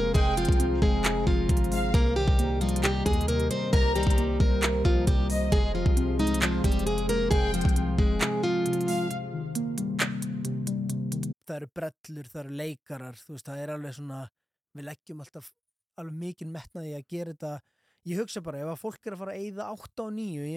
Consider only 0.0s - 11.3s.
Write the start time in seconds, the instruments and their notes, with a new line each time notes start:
Already playing: 808-style bass F1, synth keys C3 F3 G#3 C4, steel-string acoustic guitar A#3 A#4, ambient pad G#4 C5 F5 C6
0.14 808-style bass F1, synth keys C3, steel-string acoustic guitar G#3 G#4, violin section G5, ambient pad A#5, kick, closed hi-hat
0.37 synth keys F3, steel-string acoustic guitar F3 F4, closed hi-hat
0.45 808-style bass C2, kick, closed hi-hat
0.52 closed hi-hat
0.60 synth keys C4, closed hi-hat
0.82 808-style bass F1, synth keys G#3, steel-string acoustic guitar G#3 G#4, kick
1.04 synth keys C3, clap, closed hi-hat
1.27 808-style bass F1, steel-string acoustic guitar F3 F4, kick
1.49 808-style bass G#1, synth keys C3, kick, closed hi-hat
1.57 closed hi-hat
1.64 closed hi-hat
1.71 synth keys G#3, violin section F5, open hi-hat
1.94 808-style bass C2, synth keys C3, steel-string acoustic guitar A#3 A#4, ambient pad G4 C5 D#5, kick, closed hi-hat
2.16 synth keys D#3, steel-string acoustic guitar G3 G4
2.28 808-style bass C2, kick
2.39 synth keys A#3, closed hi-hat
2.61 steel-string acoustic guitar F3 F4, synth keys G3, closed hi-hat
2.69 closed hi-hat
2.76 closed hi-hat
2.84 synth keys C3, steel-string acoustic guitar G3 G4, clap, closed hi-hat
3.06 808-style bass D#2, steel-string acoustic guitar G#3 G#4, kick, closed hi-hat
3.13 closed hi-hat
3.21 closed hi-hat
3.28 synth keys C3, steel-string acoustic guitar A#3 A#4, closed hi-hat
3.40 closed hi-hat
3.51 synth keys G3, steel-string acoustic guitar C4 C5, closed hi-hat
3.73 808-style bass C2, synth keys C3, steel-string acoustic guitar A#3 A#4, violin section A#5, kick, closed hi-hat
3.95 synth keys D#3, steel-string acoustic guitar G3 G4, closed hi-hat
4.03 808-style bass C2, kick, closed hi-hat
4.10 closed hi-hat
4.18 synth keys A#3, closed hi-hat
4.40 808-style bass C2, synth keys G3, steel-string acoustic guitar A#3 A#4, kick
4.63 synth keys C3, clap, closed hi-hat
4.85 808-style bass C2, steel-string acoustic guitar F3 F4, kick
5.07 808-style bass C2, synth keys C3, steel-string acoustic guitar G3 G4, kick, closed hi-hat
5.30 synth keys G3, violin section D#5, open hi-hat
5.52 808-style bass F1, synth keys C3, steel-string acoustic guitar G#3 G#4, ambient pad G#4 F5 C6, kick, closed hi-hat
5.74 synth keys F3, steel-string acoustic guitar F3 F4
5.86 808-style bass C2, kick
5.97 synth keys C4, closed hi-hat
6.19 synth keys G#3, steel-string acoustic guitar D#4 D#5, closed hi-hat
6.27 closed hi-hat
6.34 closed hi-hat
6.42 synth keys C3, steel-string acoustic guitar F3 F4, clap, closed hi-hat
6.64 808-style bass F1, steel-string acoustic guitar G3 G4, kick, closed hi-hat
6.72 closed hi-hat
6.79 closed hi-hat
6.86 synth keys C3, steel-string acoustic guitar G#3 G#4, closed hi-hat
6.98 closed hi-hat
7.09 synth keys G#3, steel-string acoustic guitar A#3 A#4, closed hi-hat
7.31 808-style bass F1, synth keys C3, steel-string acoustic guitar G#3 G#4, violin section G5, kick, closed hi-hat
7.53 synth keys F3, steel-string acoustic guitar F3 F4, closed hi-hat
7.61 808-style bass C2, kick, closed hi-hat
7.69 closed hi-hat
7.76 synth keys C4, closed hi-hat
7.98 808-style bass F1, synth keys G#3, steel-string acoustic guitar G#3 G#4, kick
8.21 synth keys C3, clap, closed hi-hat
8.43 steel-string acoustic guitar F3 F4
8.66 synth keys C3, closed hi-hat
8.73 closed hi-hat
8.81 closed hi-hat
8.88 synth keys G#3, violin section F5, open hi-hat
9.11 synth keys C3, closed hi-hat
9.33 synth keys D#3
9.55 synth keys A#3, closed hi-hat
9.78 synth keys G3, closed hi-hat
10.00 synth keys C3, clap, closed hi-hat
10.22 closed hi-hat
10.45 synth keys C3, closed hi-hat
10.67 synth keys G3, closed hi-hat
10.89 synth keys C3, closed hi-hat
11.12 synth keys D#3, closed hi-hat
11.23 closed hi-hat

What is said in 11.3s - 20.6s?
það eru brellur, það eru leikarar veist, það er alveg svona við leggjum alltaf alveg mikið metnaði að gera þetta ég hugsa bara, ef að fólk er að fara að eyða 8 og 9 í